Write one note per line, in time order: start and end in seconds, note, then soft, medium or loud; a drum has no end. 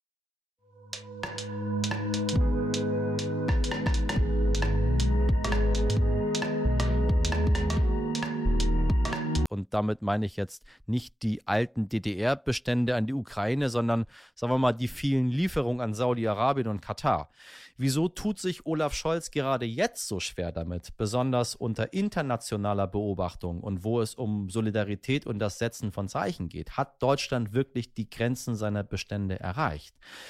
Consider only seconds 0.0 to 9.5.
0.56 4.13 G#2 medium
0.56 4.13 G#3 medium
0.56 4.13 D#4 medium
0.56 4.13 B4 medium
0.56 4.19 B4 medium
0.93 closed hi-hat medium
1.23 cross-stick loud
1.38 closed hi-hat medium
1.84 closed hi-hat medium
1.91 cross-stick medium
2.14 closed hi-hat soft
2.29 4.11 D#3 medium
2.29 closed hi-hat medium
2.36 4.14 B3 medium
2.36 kick loud
2.40 4.16 G#4 medium
2.74 closed hi-hat medium
3.19 closed hi-hat medium
3.48 kick medium
3.48 cross-stick medium
3.64 closed hi-hat medium
3.71 cross-stick medium
3.86 kick loud
3.86 cross-stick medium
3.94 closed hi-hat soft
4.09 5.70 D#3 medium
4.09 cross-stick medium
4.09 closed hi-hat medium
4.16 4.86 G#1 loud
4.16 7.74 G#3 medium
4.16 5.72 B3 medium
4.16 7.74 G#4 medium
4.16 7.74 B4 medium
4.16 7.74 D#5 medium
4.16 9.46 A#5 medium
4.16 kick loud
4.20 5.74 G#4 medium
4.55 closed hi-hat medium
4.62 cross-stick loud
4.84 5.30 B1 medium
5.00 closed hi-hat medium
5.29 5.87 G#1 medium
5.29 kick loud
5.44 cross-stick medium
5.44 closed hi-hat medium
5.52 cross-stick medium
5.73 5.92 D#3 medium
5.73 5.96 B3 medium
5.73 closed hi-hat soft
5.77 5.97 G#4 medium
5.89 6.18 G#2 loud
5.89 closed hi-hat medium
5.93 7.51 D#3 medium
5.93 kick loud
5.98 7.53 B3 medium
5.98 7.55 G#4 medium
6.35 closed hi-hat medium
6.42 cross-stick loud
6.64 7.11 B1 loud
6.80 cross-stick medium
6.80 closed hi-hat medium
7.09 7.76 D#2 medium
7.09 kick loud
7.25 closed hi-hat medium
7.32 cross-stick loud
7.47 kick loud
7.53 7.73 D#3 medium
7.53 7.76 B3 medium
7.53 cross-stick medium
7.53 closed hi-hat soft
7.57 7.77 G#4 medium
7.70 9.32 D#3 medium
7.70 cross-stick medium
7.70 closed hi-hat medium
7.77 9.46 D#3 medium
7.77 9.34 A#3 medium
7.77 9.46 D#4 medium
7.77 9.46 A#4 medium
7.77 9.46 F#5 medium
7.77 kick loud
7.82 9.36 F#4 medium
8.15 closed hi-hat medium
8.23 cross-stick loud
8.45 8.89 D#1 loud
8.60 closed hi-hat medium
8.90 kick loud
9.05 cross-stick medium
9.05 closed hi-hat medium
9.13 cross-stick loud
9.34 9.46 C#2 loud
9.34 9.46 D#3 medium
9.34 9.46 A#3 medium
9.34 closed hi-hat soft
9.38 9.46 F#4 medium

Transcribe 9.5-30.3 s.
Und damit meine ich jetzt nicht die alten DDR-Bestände an die Ukraine, sondern, sagen wir mal, die vielen Lieferungen an Saudi-Arabien und Katar. Wieso tut sich Olaf Scholz gerade jetzt so schwer damit, besonders unter internationaler Beobachtung und wo es um Solidarität und das Setzen von Zeichen geht. Hat Deutschland wirklich die Grenzen seiner Bestände erreicht?